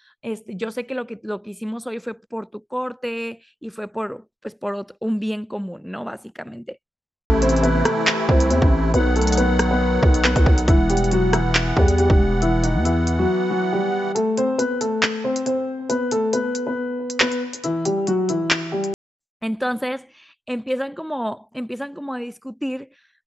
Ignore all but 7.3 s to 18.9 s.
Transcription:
Already playing: A1 C3 E3 A3 E4
7.42 C4 C5, closed hi-hat
7.49 closed hi-hat
7.56 closed hi-hat
7.63 B3 B4, closed hi-hat
7.85 A3 A4, cross-stick, closed hi-hat
8.07 clap
8.28 C2 C4 C5, kick
8.40 closed hi-hat
8.50 E2 C4 C5, closed hi-hat
8.62 A1, kick
8.94 B1 D#3 F#3 B3 B4 F#5, closed hi-hat
9.16 A3 A4, closed hi-hat
9.21 closed hi-hat
9.27 closed hi-hat
9.32 closed hi-hat
9.37 B3 B4, closed hi-hat
9.59 cross-stick, closed hi-hat
9.71 B3 B4
10.03 B1, kick
10.14 closed hi-hat
10.24 B3 B4, clap
10.36 B1, kick, closed hi-hat
10.46 B1, kick
10.58 closed hi-hat
10.68 E1 E3 E4, kick, closed hi-hat
10.90 G3 G4, closed hi-hat
10.97 closed hi-hat
11.04 closed hi-hat
11.11 F#3 F#4, closed hi-hat
11.33 E3 E4, cross-stick, closed hi-hat
11.55 clap
11.76 E2 G3 G4, kick
11.88 closed hi-hat
11.98 G3 G4, closed hi-hat
12.10 E1, kick
12.42 E3 E4, closed hi-hat
12.63 D#3 D#4, closed hi-hat
12.75 E2
12.85 E3 E4, closed hi-hat
13.07 closed hi-hat
13.19 F#3 F#4
13.50 F#3 F#4
13.72 G3 G4
14.15 A3 A4, closed hi-hat
14.37 C4 C5, closed hi-hat
14.58 B3 B4, closed hi-hat
14.81 A3 A4, closed hi-hat
15.03 clap
15.24 C4 C5
15.36 closed hi-hat
15.46 C4 C5, closed hi-hat
15.89 B3 B4, closed hi-hat
16.11 A3 A4, closed hi-hat
16.33 B3 B4, closed hi-hat
16.55 closed hi-hat
16.67 B3 B4
17.10 closed hi-hat
17.20 B3 B4, clap
17.32 closed hi-hat
17.53 closed hi-hat
17.64 E3 E4, closed hi-hat
17.85 G3 G4, closed hi-hat
18.07 F#3 F#4, closed hi-hat
18.29 E3 E4, closed hi-hat
18.51 clap
18.72 G3 G4
18.84 closed hi-hat

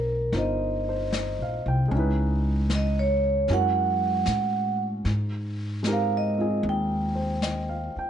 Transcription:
Already playing: B1 A#3 C4 D#4 G4 A#4
0.32 G1 D#4 F4 A#4 C5, brush sweep, snare
0.38 D#5
0.89 C5
1.12 D#5, snare, hi-hat pedal
1.39 A#1 F5
1.66 C2 G5
1.88 C#2 G#3 C#4, brush sweep
1.95 D#4 E4
1.99 B4
2.70 snare, hi-hat pedal
2.75 D#5
2.99 C#5
3.48 F#2 G#3 C#4 E4 F#4 A#4, brush sweep, snare
3.53 F#5
4.26 A2, snare, hi-hat pedal
5.05 G#2, brush sweep, snare
5.83 G#3 C4 D#4, snare, hi-hat pedal
5.87 G4 A#4
5.92 F5
6.17 D#5
6.37 C4 F4
6.41 G#4
6.63 D#2, brush sweep
6.69 G5
7.15 C5
7.42 D#5, snare, hi-hat pedal
7.69 F5
7.96 G5, muted upright bass stroke

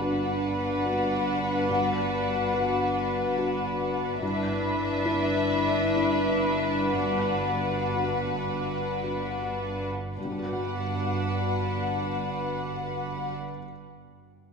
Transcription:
Already playing: G1 G2 B3 D4 B4 F#5
0.01 D4 F#4 B4
0.85 D4 F#4 B4
1.70 G2 F#4
2.54 D4 F#4 B4
3.37 D4 F#4 B4
4.21 G1 G2 D4 E4 B4 E5
5.06 D4 E4 B4
5.96 D4 E4 B4
6.93 G2 B3 F#4 F#5
7.96 D4 F#4 B4
9.03 D4 F#4 B4
10.16 G1 G2 B3 D4 F#4 B4 F#5
10.25 G3
10.31 D4
10.39 F#4
10.46 B4
10.53 F#5

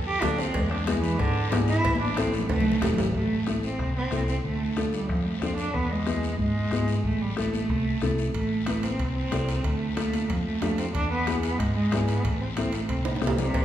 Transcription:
Already playing: F2
0.07 G4
0.22 D2 D4 F4 A4, bombo low, bombo rim, cowbell, high conga, low conga, low timbale, short guiro
0.38 C4, short guiro
0.54 E2 G#3, bombo low, cowbell, long guiro
0.71 D4, bombo rim
0.87 G#3 B3 E4 G#4, bombo rim, cowbell, high conga, short guiro
1.03 E3, short guiro
1.18 G#2 D3, bombo low, cowbell, long guiro
1.51 G#2 B3 E4 G#4, bombo rim, cowbell, high conga, low timbale, short guiro
1.68 E4, short guiro
1.85 A1, bombo low, cowbell, high conga, long guiro
1.95 high conga
2.01 D4
2.06 high conga
2.17 C4 E4 A4, bombo rim, cowbell, short guiro
2.28 high conga
2.33 A3, short guiro
2.39 low conga
2.49 C2 A3, bombo low, cowbell, low conga, high timbale, long guiro
2.60 low conga
2.72 low conga
2.82 E1 C4 E4 A4, bombo low, bombo rim, cowbell, low conga, low timbale, short guiro
2.94 low conga
2.98 G#1, low timbale, short guiro
3.04 low conga
3.14 A1 A3, bombo low, long guiro
3.46 A3 C4 E4 A4, bombo rim, high conga, short guiro
3.63 C4, short guiro
3.79 C2, bombo low, bombo rim, long guiro
3.96 C4
4.11 C2 C4 E4 A4, bombo rim, high conga, short guiro
4.28 C4, short guiro
4.44 D2 A3, bombo low, long guiro
4.77 A3 D4 F4 A4, bombo rim, high conga, short guiro
4.93 G3, short guiro
5.09 F2 F3, bombo low, bombo rim, long guiro
5.26 A3
5.42 F2 C4 D4 F4 A4, bombo rim, high conga, short guiro
5.57 D4, short guiro
5.74 E2 B3, bombo low, long guiro
5.91 G#3
6.06 B3 E4 G#4, bombo rim, high conga, short guiro
6.23 short guiro
6.39 G#2 G#3, bombo low, long guiro
6.71 G#2 B3 E4 G#4, bombo rim, high conga, short guiro
6.88 short guiro
7.04 A1 A3, bombo low, long guiro
7.22 G3
7.36 A3 C4 E4 A4, bombo rim, high conga, short guiro
7.53 A3, high conga, short guiro
7.69 C2, bombo low, long guiro
8.01 C2 C4 E4 A4, bombo low, bombo rim, high conga, short guiro
8.18 short guiro
8.34 A1 A3, bombo low, high timbale, long guiro
8.66 A3 C4 E4 B4, bombo rim, high conga, high timbale, short guiro
8.83 C4, high conga, high timbale, short guiro
8.99 C2, bombo low, high timbale, long guiro
9.15 C4
9.31 C2 C4 E4 A4, bombo rim, high conga, high timbale, low timbale, short guiro
9.49 high timbale, short guiro
9.64 D2 A3, bombo low, high timbale, long guiro
9.96 A3 D4 F4 A4, bombo rim, high conga, high timbale, short guiro
10.13 high conga, high timbale, short guiro
10.29 F2 F3, bombo low, high timbale, long guiro
10.46 A3
10.61 F2 A3 D4 F4 A4, bombo rim, high conga, high timbale, low timbale, short guiro
10.78 C4, high timbale, short guiro
10.95 E2 D4, bombo low, high timbale, long guiro
11.10 B3
11.27 B3 E4 G#4, bombo rim, high conga, high timbale, short guiro
11.43 B3, high timbale, short guiro
11.59 G#2 G#3, bombo low, bombo rim, high timbale, long guiro
11.75 G#3
11.92 G#2 B3 E4 G#4, bombo rim, high conga, high timbale, low timbale, short guiro
12.08 B3, high timbale, short guiro
12.24 A1 A3, bombo low, high timbale, long guiro
12.41 C4
12.57 C4 E4 A4, bombo rim, high conga, high timbale, short guiro
12.72 A3, high timbale, short guiro
12.89 C2 C4, bombo low, high timbale, long guiro
13.05 A2, high conga, high timbale
13.16 high timbale
13.21 C2 A2 C4 E4 A4, bombo rim, high conga, short guiro
13.27 low timbale
13.38 C3, low conga, low timbale, short guiro
13.54 A1, bombo low, cowbell, long guiro

